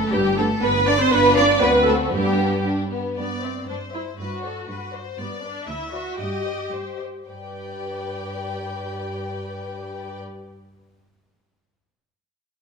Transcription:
Already playing: cello section A3, violin section A4, viola section A4
0.12 double bass section G1, cello section G3, violin section B3 D4 G4, viola section G4
0.37 cello section A3, violin section B3 D4 A4, viola section A4
0.62 double bass section G1, violin section B3 D4 B4, cello section B3, viola section B4
0.86 violin section B3 D4 D5, cello section D4, viola section D5
0.99 cello section C4, viola section C5, violin section C5
1.11 double bass section G1, cello section B3, violin section D4 F4 B4, viola section B4
1.36 cello section D4, viola section D5, violin section D5
1.61 double bass section D2, cello section B3, violin section C4 F#4 B4, viola section B4
1.88 cello section A3, violin section A4, viola section A4
2.13 double bass section G2, cello section G3, violin section B3 D4 G4, viola section G4
2.66 violin section D4
2.91 violin section B3
3.17 cello section G2, viola section B3, violin section D5
3.43 viola section C4, violin section C5 E5
3.69 cello section G2, viola section D4, violin section C5
3.93 viola section E4, violin section C5 E5
4.19 cello section G2, viola section F#4, violin section B4
4.43 violin section A4 C5 D5
4.69 cello section G2, violin section B4
4.93 violin section C5 D5
5.18 cello section G2, viola section B3, violin section D5
5.43 viola section D4, violin section B4 D5
5.67 cello section D2, viola section E4, violin section E5
5.92 viola section F#4, violin section B4 D5
6.18 cello section G2, viola section G4, violin section D#5
6.46 violin section C5 D#5
6.72 cello section G2, violin section C5
7.00 violin section C5 D#5
7.27 cello section G2, viola section G4, violin section B4 D5 G5

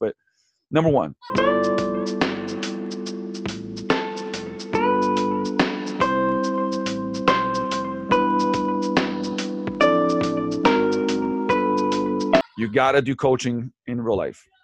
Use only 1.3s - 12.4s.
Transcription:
1.34 sub bass G1, tine electric piano G3 B3 E4 F4, kick, shaker
1.38 tine electric piano A4, hollow-body jazz guitar D5
1.64 shaker
1.78 sub bass F1, kick, closed hi-hat, shaker
2.07 shaker
2.20 sub bass G1, snare, shaker
2.48 shaker
2.63 closed hi-hat, shaker
2.91 shaker
2.97 hollow-body jazz guitar C5
3.06 shaker
3.34 shaker
3.46 sub bass A1, kick, closed hi-hat, shaker
3.77 shaker
3.90 hollow-body jazz guitar A4, snare, shaker
4.17 shaker
4.32 sub bass F1, closed hi-hat, shaker
4.59 shaker
4.73 sub bass G1, tine electric piano G3 A#3 D4 F4 A4, hollow-body jazz guitar B4, kick, shaker
4.80 tine electric piano B3
5.02 shaker
5.17 closed hi-hat, shaker
5.45 shaker
5.59 hollow-body jazz guitar A4, snare, shaker
5.87 shaker
5.98 sub bass C2, tine electric piano G3 C4 E4, hollow-body jazz guitar C5, kick, closed hi-hat, shaker
6.04 tine electric piano C5
6.44 shaker
6.71 sub bass A1, shaker
6.85 sub bass A1, closed hi-hat, shaker
7.14 shaker
7.27 sub bass B1, hollow-body jazz guitar C5, snare, shaker
7.54 shaker
7.69 sub bass F1, closed hi-hat, shaker
8.09 sub bass E1, tine electric piano G3 B3 D4 E4, hollow-body jazz guitar B4, kick, shaker
8.14 tine electric piano B4
8.39 shaker
8.54 sub bass D1, kick, closed hi-hat, shaker
8.82 shaker
8.96 sub bass E1, snare, shaker
9.24 shaker
9.38 closed hi-hat, shaker
9.67 kick
9.80 sub bass D1, tine electric piano E3 C4 D4 E4 A4, hollow-body jazz guitar D5, shaker
9.87 tine electric piano F3
10.09 shaker
10.21 sub bass A1, kick, closed hi-hat, shaker
10.51 shaker
10.64 sub bass G#1, tine electric piano G#3 C4 D#4 F#4 A#4, hollow-body jazz guitar A#4, snare, shaker
10.92 shaker
11.08 sub bass F#1, closed hi-hat, shaker
11.49 sub bass G1, tine electric piano G3 B3 D4 F4 A4, hollow-body jazz guitar B4, kick, shaker
11.78 shaker
11.92 closed hi-hat, shaker
12.20 shaker
12.33 hollow-body jazz guitar E5, snare, shaker

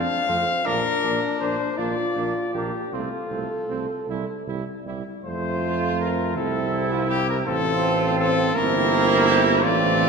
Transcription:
Already playing: french horn D4, trumpet F5
0.27 tuba F2, trombone A3, french horn C4, trumpet C4
0.65 tuba A#1, trombone A#3, trumpet D4 A#4, french horn D4
1.02 tuba A#1, trombone A#3, trumpet D4
1.40 tuba A#1, trombone A#3, trumpet D4 C5
1.77 tuba A#1, trombone A#3, trumpet D4 D5, french horn F4
2.16 tuba A#1, trombone A#3, trumpet D4
2.54 tuba A#1, trombone A#3, trumpet D4 G4
2.92 tuba C2, trombone A3, trumpet C4 F4, french horn A4
3.31 tuba C2, trombone A3, trumpet C4
3.70 tuba C2, trombone A3, trumpet C4
4.08 tuba C2, trombone G3, trumpet E4
4.47 tuba C2, trombone G3, trumpet E4
4.86 tuba C2, trombone G3, trumpet E4
5.25 tuba F2, french horn A3, trumpet F4 C5
6.00 trumpet A#4
6.36 tuba C2, french horn C4, trombone E4, trumpet E4 A4
6.92 trumpet F4
7.09 trumpet G4
7.29 trumpet A#4
7.46 tuba A1, french horn C4, trombone C4, trumpet F4 A4
8.19 trumpet A4
8.55 tuba G1, trombone A#3, french horn C4, trumpet E4 A#4
9.28 trumpet G4
9.46 trumpet A#4
9.63 tuba A1, trombone A3, french horn C4, trumpet F4 D5

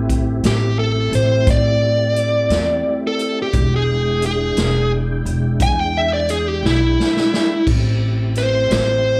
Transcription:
Already playing: upright bass A1, tonewheel organ A3 C4 E4 G4
0.09 kick, closed hi-hat
0.44 upright bass A1, lead electric guitar G4, snare, closed hi-hat
0.79 lead electric guitar A4
1.12 upright bass A1, lead electric guitar C5, closed hi-hat
1.47 upright bass A2, lead electric guitar D5, kick, closed hi-hat
2.16 closed hi-hat
2.50 upright bass E2, snare, closed hi-hat
3.07 lead electric guitar A4
3.19 closed hi-hat
3.42 lead electric guitar G4
3.53 upright bass E1, tonewheel organ G#3 D4 E4 G5, kick, closed hi-hat
3.76 lead electric guitar G#4
4.22 lead electric guitar G#4, closed hi-hat
4.57 upright bass E1, snare, closed hi-hat
5.25 upright bass E1, closed hi-hat
5.60 upright bass E2, lead electric guitar G#5, kick, closed hi-hat
5.80 lead electric guitar G5
5.98 lead electric guitar E5
6.13 lead electric guitar D5
6.29 lead electric guitar G#4, closed hi-hat
6.48 lead electric guitar G4
6.63 upright bass B1, lead electric guitar E4, snare
7.00 snare
7.17 snare
7.34 snare
7.66 upright bass A1, tonewheel organ A3 C4 E4 G4, kick, crash
8.35 lead electric guitar C5, snare, closed hi-hat
8.70 upright bass A1, lead electric guitar C5, snare, closed hi-hat

